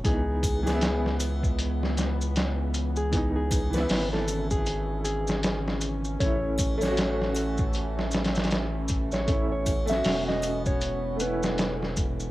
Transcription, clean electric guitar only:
X:1
M:4/4
L:1/16
Q:"Swing 16ths" 1/4=78
K:C#m
V:1 name="Clean electric guitar"
G3 G3 z8 z G- | G G2 B2 A2 G3 G3 z3 | c3 c3 z8 z c- | c c2 e2 d2 c3 B3 z3 |]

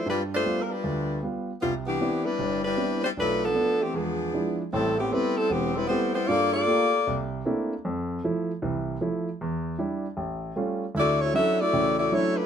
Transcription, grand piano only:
X:1
M:4/4
L:1/8
Q:"Swing" 1/4=154
K:C
V:1 name="Grand piano"
G,,2 [G,B,F] z D,,2 [G,B,F] z | C,,2 [B,CDE] z G,,,2 [B,CDE] z | B,,,2 [A,B,D] z [E,,^G,]2 [F,G,DE] z | [K:Am] [A,,,A,,]2 [A,B,CG] z E,,,2 [A,B,CG] z |
G,,2 [A,_B,FG] z C,,2 [A,B,CDE] z | F,,2 [F,A,E] z [C,,E,]2 [F,A,E] z | E,,2 [G,DE] z A,,,2 [G,A,^C^E] z | D,,2 [^F,^CDE] z [A,,,^C,]2 [F,CDE] z |]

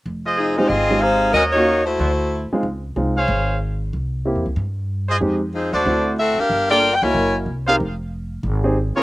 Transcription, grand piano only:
X:1
M:4/4
L:1/8
Q:"Swing" 1/4=186
K:Cphr
V:1 name="Grand piano"
z3 [A,CEG] z [A,CEG]3 | z [B,DF_G] z4 z [A,CEF] | z2 [A,CEF] z4 z | z2 [B,C=EG] z4 z |
[A,CEG] z3 [=A,C=E^F]3 z | z [B,=DF=A] z [B,=E_G_e]3 z [C_E=GB] | z4 z [CEGA] z [CDFB] |]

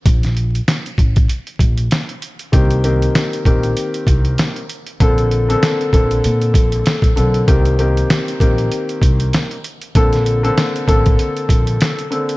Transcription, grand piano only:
X:1
M:4/4
L:1/16
Q:"Swing 16ths" 1/4=97
K:Cdor
V:1 name="Grand piano"
z16 | [E,B,CG]2 [E,B,CG]4 [E,B,CG]6- [E,B,CG] z3 | [D,B,CA]3 [D,B,CA]3 [D,B,CA]6- [D,B,CA] z [D,B,CA]2 | [E,B,CG]2 [E,B,CG]4 [E,B,CG]6- [E,B,CG] z3 |
[D,B,CA]3 [D,B,CA]3 [D,B,CA]6- [D,B,CA] z [D,B,CA]2 |]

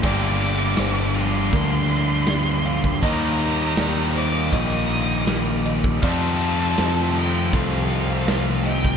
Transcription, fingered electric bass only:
X:1
M:4/4
L:1/8
Q:1/4=80
K:Gm
V:1 name="Fingered electric bass" clef=bass
G,,,2 G,,,2 D,,4 | E,,2 E,,2 B,,,4 | F,,2 F,,2 C,,4 |]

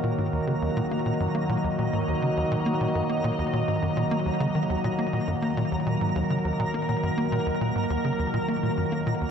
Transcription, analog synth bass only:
X:1
M:4/4
L:1/16
Q:1/4=103
K:Ebm
V:1 name="Analog synth bass" clef=bass
B,, A,, E,, D, E,, B,, B, B,, G,, B, B,, E,, B,, A,, E,, D, | E,, B,, B, B,, G,, B, B,, E,, B,, A,, G,, B,, B, E,, D, E, | E,, B,, B, B,, G,, B, B,, E,, B,, A,, E,, D, E,, B,, B, B,, | G,, B, B,, E,, B,, A,, E,, D, E,, B,, B, B,, G,, B, B,, E,, |]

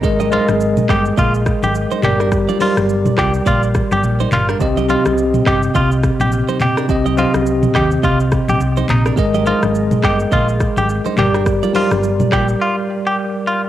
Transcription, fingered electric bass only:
X:1
M:4/4
L:1/16
Q:"Swing 16ths" 1/4=105
K:Cm
V:1 name="Fingered electric bass" clef=bass
A,,,3 A,,,3 G,,,2 B,,,3 A,,,2 z G,,,2- | G,,,2 z G,,,3 C,,2 B,,,3 G,,, B,,,2 G,,,2 | C,,3 C,,3 G,,,2 C,,3 B,,,2 z3 | C,,3 C,,3 E,,2 C,,3 B,,, C,,2 B,,,2 |
A,,,3 A,,,3 G,,,2 B,,,3 A,,,2 z G,,,2- | G,,,2 z G,,,3 B,,,2 z8 |]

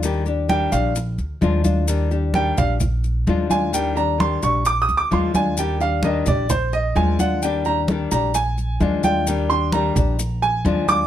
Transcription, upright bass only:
X:1
M:4/4
L:1/8
Q:1/4=130
K:Eb
V:1 name="Upright bass" clef=bass
E,,3 B,,,2 D,, E,,2- | E,,3 B,,,3 E,,2- | E,,3 B,,,2 D,, E,,2- | E,,3 B,,,3 E,,2- |
E,,3 B,,,3 E,,2- | E,,3 B,,,3 E,,2 |]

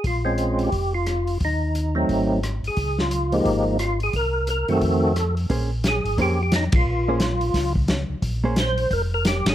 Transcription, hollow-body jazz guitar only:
X:1
M:4/4
L:1/8
Q:"Swing" 1/4=176
K:Bbdor
V:1 name="Hollow-body jazz guitar"
z8 | z8 | z8 | z8 |
[B,DAc] z3 [B,DAc] z3 | z [B,DAc] z6 | z [B,DAc] z6 |]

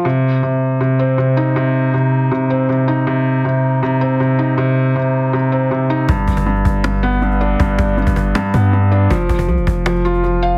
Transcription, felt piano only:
X:1
M:4/4
L:1/8
Q:1/4=159
K:Cm
V:1 name="Felt piano" clef=bass
C,2 C,2 C, C C, E | C,2 C,2 C, C C, E | C,2 C,2 C, C C, E | C,2 C,2 C, C C, E |
G,,2 G,,2 G,, =B, G,, D | G,,2 G,,2 G,, =B, G,, D | F,2 F,2 F, F F, f |]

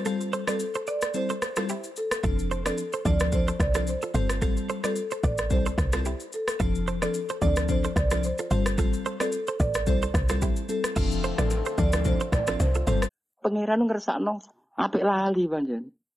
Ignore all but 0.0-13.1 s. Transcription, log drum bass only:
X:1
M:4/4
L:1/16
Q:"Swing 16ths" 1/4=110
K:C
V:1 name="Log drum bass" clef=bass
z16 | F,,,4 z2 D,,4 C,,3 z G,,,2- | G,,,2 z4 A,,,2 C,,2 C,,3 z3 | F,,,4 z2 D,,4 C,,3 z G,,,2- |
G,,,2 z4 A,,,2 C,,2 C,,3 z3 | F,,,3 A,,,2 z D,,3 z A,,,2 C,,2 G,,,2 |]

